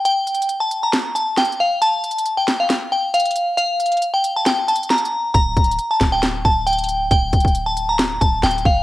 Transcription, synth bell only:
X:1
M:4/4
L:1/16
Q:1/4=136
K:Dm
V:1 name="Synth bell"
g4- g a2 b z2 a2 g2 f2 | a4- a g2 f z2 g2 f4 | f4- f g2 a g2 a2 b4 | b4- b a2 g z2 a2 g4 |
g4- g a2 b z2 a2 g2 f2 |]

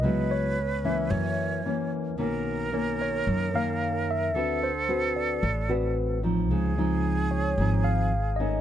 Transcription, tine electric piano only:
X:1
M:4/4
L:1/8
Q:1/4=111
K:Db
V:1 name="Tine electric piano"
e d2 _f3 z2 | z3 ^c2 f2 =e- | =e c2 =d3 z2 | z3 d2 f2 e |]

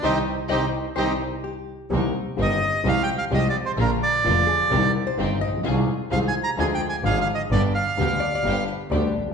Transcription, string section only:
X:1
M:4/4
L:1/8
Q:1/4=128
K:Cm
V:1 name="String section"
[CEG] z [CEG] z [CEG] z3 | [CEB] z [CEB] z [A,FG] z [A,FG] z | [B,DF] z [B,DF] z [CEG] z [CEG] z | [CFA] z [CFA] z [DFA] z [DFA] z |
[=B,DG] z [B,DG] z [B,DG] z [B,DG] z |]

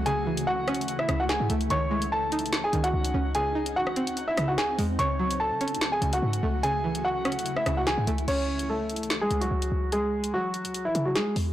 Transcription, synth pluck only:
X:1
M:4/4
L:1/8
Q:1/4=146
K:C#m
V:1 name="Synth pluck" clef=bass
C, E,2 C2 C,2 A, | D, G,2 D2 D,2 C | C,, D2 ^B,2 C,,2 G, | C, F,2 C2 C,2 A, |
C, E,2 C2 C,2 A, | z8 | z8 |]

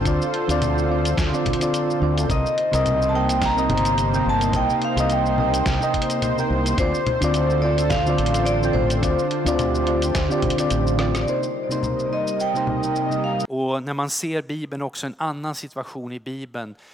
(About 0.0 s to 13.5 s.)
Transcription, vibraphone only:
X:1
M:4/4
L:1/16
Q:"Swing 16ths" 1/4=107
K:Cdor
V:1 name="Vibraphone"
z16 | e4- e3/2 a/2 g2 b6 a2 | g2 f2 g6 z6 | c6 d2 f4 d2 c2- |
c12 z3 z/2 d/2 | c6 e2 g6 f2 |]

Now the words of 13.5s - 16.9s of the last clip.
Och när man ser Bibeln också en annan situation i Bibeln,